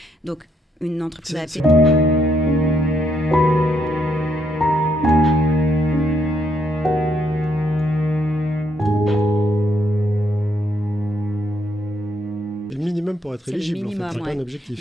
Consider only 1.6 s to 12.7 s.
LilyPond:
<<
  \new Staff \with { instrumentName = "Grand piano" } { \time 4/4 \key gis \minor \tempo 4 = 65 << { dis''2 b''4. ais''8 | gis''2 fis''4 r4 | <gis, gis dis' gis' b' gis''>1 | } \\ { dis,4 cis'4 <fis' b'>2 | dis,4 cis'4 <fis' ais'>2 | r1 | } >> }
  \new Staff \with { instrumentName = "Cello section" } { \clef bass \time 4/4 \key gis \minor dis1 | dis2.~ dis8. r16 | gis,1 | }
>>